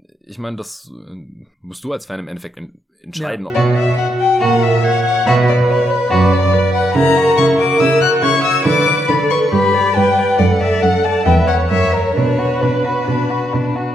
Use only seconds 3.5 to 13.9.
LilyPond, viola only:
\new Staff \with { instrumentName = "Viola" } { \time 4/4 \key b \minor \tempo 4 = 139 fis'2 ais'4 cis''4 | b'2 d''4 b'4 | ais'4 ais'2 cis''4 | b'4 a'4 g'4 b'4 |
a'2 b'4 ais'4 | b'2.~ b'8 r8 | }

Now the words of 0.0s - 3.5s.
ich meine, das äh, musst du als Fan im Endeffekt entscheiden, ja.